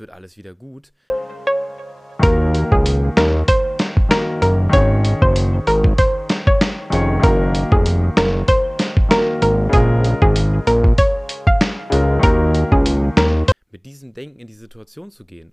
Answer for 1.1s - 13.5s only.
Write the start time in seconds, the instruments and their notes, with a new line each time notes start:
Already playing: grand piano C#3 G#3 F4 A#4
1.47 synth pluck C#5
2.19 analog synth bass D#2, grand piano D#3 A#3, synth pluck A#4, kick, closed hi-hat
2.25 grand piano F#4 A#4
2.55 closed hi-hat
2.72 analog synth bass C#2, synth pluck G#4, kick
2.86 closed hi-hat
3.17 analog synth bass D#2, synth pluck A#4, finger snap, snare, closed hi-hat
3.48 synth pluck C5, kick, closed hi-hat
3.79 snare, closed hi-hat
3.97 kick
4.09 grand piano D#3 A#3 F#4 A#4, synth pluck A#4, finger snap, snare, closed hi-hat
4.42 analog synth bass F#1, synth pluck A#4, closed hi-hat
4.69 analog synth bass G#1, grand piano D#3 C#4, synth pluck C#5, kick, closed hi-hat
4.75 grand piano G#4 C#5
5.05 closed hi-hat
5.22 analog synth bass F#1, synth pluck C5, kick
5.36 closed hi-hat
5.67 analog synth bass G#1, synth pluck A#4, closed hi-hat
5.84 kick
5.98 synth pluck C5, kick, closed hi-hat
6.29 snare, closed hi-hat
6.47 synth pluck C#5, kick
6.61 finger snap, snare, closed hi-hat
6.90 analog synth bass F1, grand piano D#3 C#4 G#4 C#5, closed hi-hat
7.19 analog synth bass F#1, grand piano D#3 A#3, synth pluck A#4, kick, closed hi-hat
7.25 grand piano F#4 A#4
7.55 closed hi-hat
7.72 analog synth bass F1, synth pluck G#4, kick
7.86 closed hi-hat
8.17 analog synth bass F#1, synth pluck A#4, finger snap, snare, closed hi-hat
8.48 synth pluck C5, kick, closed hi-hat
8.79 snare, closed hi-hat
8.97 kick
9.09 grand piano D#3 A#3 F#4 A#4, synth pluck A#4, finger snap, snare, closed hi-hat
9.42 analog synth bass G#1, synth pluck A#4, closed hi-hat
9.69 analog synth bass A#1, grand piano C#3 G#3, kick, closed hi-hat
9.73 grand piano F4 A#4, synth pluck G#4
10.04 closed hi-hat
10.22 analog synth bass G#1, synth pluck G#4, kick
10.36 closed hi-hat
10.67 analog synth bass A#1, synth pluck A#4, closed hi-hat
10.84 kick
10.98 synth pluck C#5, kick, closed hi-hat
11.29 closed hi-hat
11.47 synth pluck F5, kick
11.61 finger snap, snare, closed hi-hat
11.90 analog synth bass C#2, grand piano C#3 G#3 F4 A#4, closed hi-hat
12.20 analog synth bass D#2, grand piano D#3 A#3, synth pluck A#4, kick, closed hi-hat
12.25 grand piano F#4 A#4
12.55 closed hi-hat
12.72 analog synth bass C#2, synth pluck G#4, kick
12.86 closed hi-hat
13.17 analog synth bass D#2, synth pluck A#4, finger snap, snare, closed hi-hat
13.48 synth pluck C5, kick, closed hi-hat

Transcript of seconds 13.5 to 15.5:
mit diesem Denken in die Situation zu gehen.